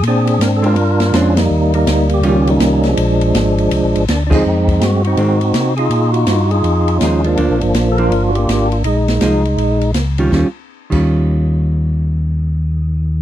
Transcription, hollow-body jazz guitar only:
X:1
M:4/4
L:1/8
Q:"Swing" 1/4=163
K:Bbdor
V:1 name="Hollow-body jazz guitar"
z3 [A,C=D] z2 [A,CD] z | z4 [E,G,DF]3 z | z6 z [F,CEA] | z4 [E,A,C] z3 |
z6 [F,A,E]2 | [F,B,=D] z2 [F,B,D] z4 | z2 [F,A,E] z4 [E,G,DF] | [E,G,DF] z2 [E,G,DF]4- [E,G,DF]- |
[E,G,DF]8 |]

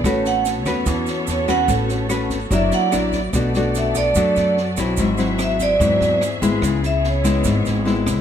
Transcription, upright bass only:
X:1
M:4/4
L:1/8
Q:1/4=146
K:Bdor
V:1 name="Upright bass" clef=bass
A,,,3 E,, E,, z E,,2 | A,,,3 G,,, F,,, z A,,,2 | B,,,4 F,, F,,2 B,,, | G,,,4 E,, E,,2 G,,, |
C,,4 G,,, G,,,2 C,, |]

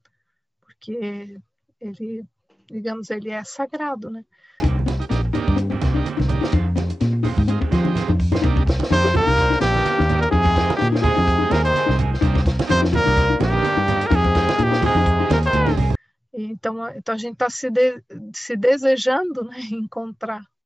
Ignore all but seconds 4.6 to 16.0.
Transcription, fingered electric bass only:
X:1
M:4/4
L:1/16
Q:"Swing 16ths" 1/4=127
K:Cm
V:1 name="Fingered electric bass" clef=bass
C,,4 B,,,2 z G,,3 C,,2 z C,,2 z | F,,4 B,,3 A,,2 z F,3 F,,3 | C,,4 F,,3 C,,3 B,,,2 z E,,3 | F,,4 B,,3 F,,3 E,,2 z C,,3 |
C,,4 F,,3 C,,3 B,,,2 z G,,3 | F,,4 B,,3 F,,3 E,,2 D,,2 C,,2 |]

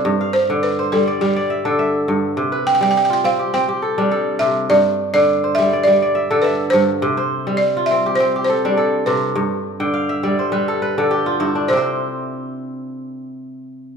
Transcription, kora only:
X:1
M:4/4
L:1/16
Q:1/4=103
K:Gmix
V:1 name="Kora"
z f3 z c2 d2 d e A e3 z | z B3 z F2 G2 G A D A3 z | z4 z c2 d2 d e A e3 z | z c3 z F2 G2 G A D A3 z |
z3 g f e d c B A B A G F E D- | D z12 z3 |]
V:2 name="Kora" clef=bass
G,,2 z D,2 z G,2 G,2 z D,2 z G,,2 | C,2 z G,2 z C2 C2 z G,2 z C,2 | G,,2 z D,2 z G,2 G,2 z D,2 z G,,2 | C,2 z G,2 z C2 C2 z G,2 z C,2 |
G,,2 z D,2 z G,2 G,2 z D,2 z G,,2 | [C,Cc]16 |]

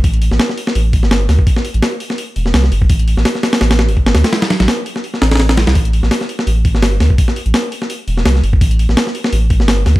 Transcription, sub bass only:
X:1
M:4/4
L:1/16
Q:"Swing 16ths" 1/4=168
K:Am
V:1 name="Sub bass" clef=bass
A,,,3 A,,, z4 A,,,3 G,,,3 D,, z | z3 A,,, z6 E,,,2 C,,2 G,,,2 | A,,,3 A,,, z4 A,,,3 G,,,3 D,, z | z3 A,,, z6 A,,,4- A,,, C,, |
A,,,3 A,,, z4 A,,,3 G,,,3 D,, z | z3 A,,, z6 E,,,2 C,,2 G,,,2 | A,,,3 A,,, z4 A,,,3 G,,,3 D,, z |]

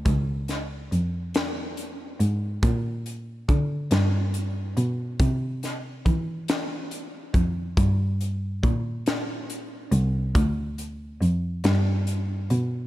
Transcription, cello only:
X:1
M:6/8
L:1/8
Q:3/8=47
K:Gdor
V:1 name="Cello" clef=bass
_D,,2 F,,3 _A,, | B,,2 D, G,,2 =B,, | C,2 E,3 F,, | G,,2 B,,3 C,, |
D,,2 F,, G,,2 =B,, |]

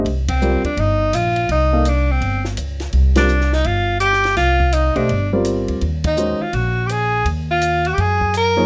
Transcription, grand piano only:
X:1
M:4/4
L:1/8
Q:"Swing" 1/4=166
K:Eblyd
V:1 name="Grand piano"
z2 [G,CFBd] z4 z | z [B,EAdf] z6 | z [G,CFBd] z6 | z3 [A,DGce] z [G,CFBd]3 |
z2 [E,_A,_D_Gc] z4 z | z6 z [F,B,E_A_d] |]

